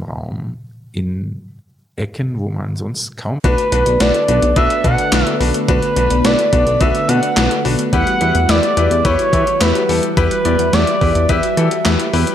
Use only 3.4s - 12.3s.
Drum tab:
HH |xxxxxxxxxxxxxxox|xxxxxxxxxxxxxxox|xxxxxxxxxxxxxxox|xxxxxxoxxxxxxxox|
CP |------------x---|------------x---|------------x---|------------x---|
SD |----o-------o---|----o-------o---|----o-------o---|----o-------o---|
BD |o-------o-o-----|o-----o-o-------|o-------o-o-----|o-----o-o-------|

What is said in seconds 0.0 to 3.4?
Raum in Ecken, wo man sonst kaum